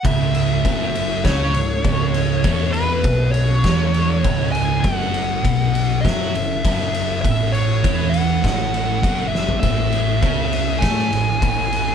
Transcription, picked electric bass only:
X:1
M:4/4
L:1/8
Q:1/4=100
K:C#m
V:1 name="Picked electric bass" clef=bass
C,,,2 F,,,2 C,, C,,, C,,,2 | E,,,2 B,,,2 E,,,2 C,,,2 | F,,,2 B,,,2 F,, F,,, F,,,2 | A,,,2 E,,2 A,,,2 F,,,2 |
A,,,2 C,,2 A,, A,,, A,,,2 |]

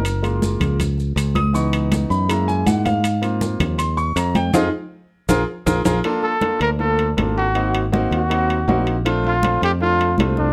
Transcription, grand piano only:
X:1
M:4/4
L:1/8
Q:1/4=160
K:Gb
V:1 name="Grand piano"
B4 z3 e' | d'3 c' b a g f- | f2 z2 =c' d' b =g | [EFA] z3 [FAB] z [FAB] [FAB] |
[K:Bb] [B,DFA] z [B,DFA] z [B,DFA] z [B,DFA] z | [B,CE_G] z [B,CEG] z [B,CEG] z [B,CEG] z | [A,CDF] z [A,CDF] z [A,CDF] z [A,CDF] z |]
V:2 name="Grand piano"
z [A,B,F]3 z4 | [_F,CE]4 [A,B,_F]4 | z [B,=CF]3 z4 | z8 |
[K:Bb] z8 | z8 | z8 |]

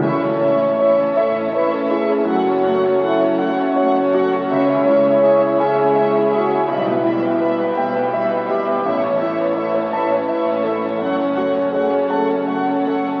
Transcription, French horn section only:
X:1
M:6/8
L:1/16
Q:3/8=55
K:A
V:1 name="French horn section"
c6 A2 B A G2 | F4 E2 F4- F A | c6 G4 F2 | E4 z8 |
c3 B A c B4 A2 | c4 G2 A6 |]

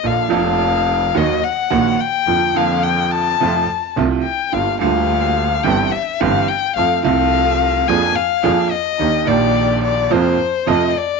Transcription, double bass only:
X:1
M:4/4
L:1/8
Q:1/4=107
K:Bb
V:1 name="Double bass" clef=bass
B,,, F,,,3 E,, z B,,, z | F,, F,,3 F,, z C,, z | G,,, D,,3 G,,, z G,,, z | F,, C,,3 F,, z F,, z |
E,, B,,,3 F,, z F,, z |]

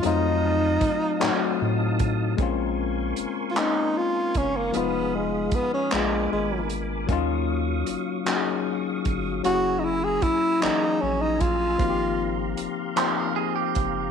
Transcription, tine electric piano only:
X:1
M:6/8
L:1/8
Q:3/8=51
K:Bbm
V:1 name="Tine electric piano"
[G,=A,CEF]2 z [G,A,CEG]2 z | [A,B,CDF]2 z [A,B,CDE]2 z | [F,A,_CEF]2 z [A,B,C=DF]2 z | [G,B,DEF]2 z [G,B,DEGA]2 z |
[G,B,D_F=GA]2 z [_F,_G,B,DA]2 z | [F,B,CEG=G]2 z [F,B,CEG]2 z |]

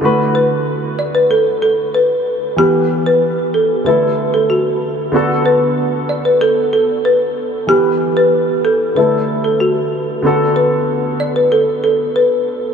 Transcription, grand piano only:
X:1
M:4/4
L:1/8
Q:1/4=94
K:Bm
V:1 name="Grand piano"
[D,A,FB]8 | [E,B,GB]4 [D,A,EA]4 | [D,B,FA]8 | [E,B,GB]4 [D,A,EA]4 |
[D,B,FA]8 |]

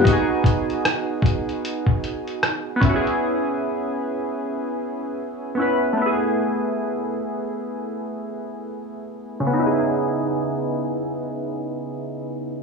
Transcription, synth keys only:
X:1
M:4/4
L:1/8
Q:"Swing 16ths" 1/4=76
K:C#m
V:1 name="Synth keys"
[B,DFG]6- [B,DFG] [B,CEFG]- | [B,CEFG]6 [B,CEB] [A,B,EG]- | [A,B,EG]6- [A,B,EG] z | [C,B,DEG]8 |]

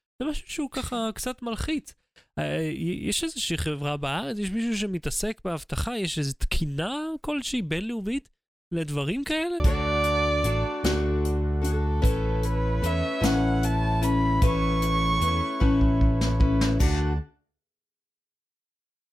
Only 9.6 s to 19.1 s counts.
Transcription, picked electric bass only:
X:1
M:6/8
L:1/16
Q:3/8=50
K:D
V:1 name="Picked electric bass" clef=bass
D,,4 A,,, z D,,6 | A,,,4 E,, z A,,,6 | A,,,4 E,, z A,,,6 | D,,2 z8 z2 |]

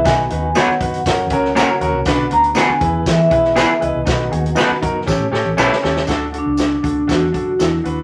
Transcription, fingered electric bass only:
X:1
M:4/4
L:1/16
Q:1/4=120
K:B
V:1 name="Fingered electric bass" clef=bass
B,,,2 D,,2 z2 F,,2 F,,2 C,,3 z D,, ^B,,, | B,,,2 =D,,2 z2 E,,2 E,2 B,,,3 z C,, ^B,,, | B,,,2 D,,2 z2 F,,2 =A,,, =A,, A,, A,,, B,,, z D,,2 | [K:Dlyd] D,,3 C,,3 D,,2 E,,2 F,,2 E,,2 ^D,,2 |]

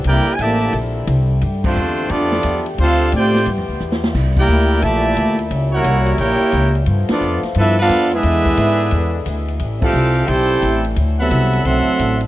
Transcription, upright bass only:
X:1
M:4/4
L:1/8
Q:"Swing" 1/4=176
K:G
V:1 name="Upright bass" clef=bass
C,, z A,,,2 _B,,,2 C,,2 | G,,2 E,,2 =F,,2 E,,2 | D,,2 A,,2 (3G,, =F,, D,, E,,2 | C,,2 D,,2 _B,,,2 D,,2 |
^C,,2 =C,,2 ^A,,, z ^C,,2 | G,, z =F,, z G,,2 F,,2 | E,,2 ^G,,2 E,,2 D,,2 | A,,,2 C,,2 B,,,2 A,,,2 |
D,,2 C,,2 B,,, z A,,,2 |]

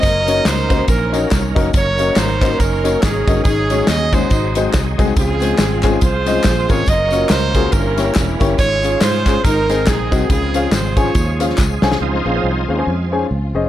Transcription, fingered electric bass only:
X:1
M:4/4
L:1/8
Q:"Swing" 1/4=140
K:Db
V:1 name="Fingered electric bass" clef=bass
G,,,2 D,,2 B,,,2 C,, F,,, | G,,,2 A,,,2 G,,,2 A,,, =G,,, | A,,,2 E,,2 A,,,2 C,, C,, | D,,2 A,,,2 C,,2 B,,, A,,, |
G,,,2 D,,2 =G,,,2 =E,,, G,,, | A,,,2 A,,2 A,,,2 B,,, C,, | D,,2 A,,,2 E,,2 D,, C,, | D,, B,,, C,, E,, F,,2 D,, F,,, |]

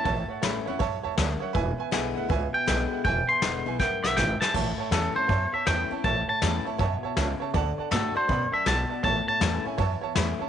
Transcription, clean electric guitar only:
X:1
M:4/4
L:1/8
Q:"Swing" 1/4=160
K:A
V:1 name="Clean electric guitar"
a4- a z3 | z4 z =g3 | =g =c'3 g e g a | z2 A =c2 e =g2 |
a a2 z4 z | z2 A =c2 e a2 | a a2 z4 z |]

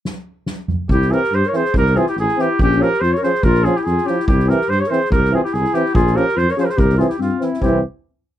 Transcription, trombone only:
X:1
M:2/4
L:1/8
Q:"Swing 16ths" 1/4=142
K:none
V:1 name="Trombone"
z4 | z C z C | z C z C | z _D z D |
z _D z D | z C z C | z C z C | z _D z D |
z C z C | C z3 |]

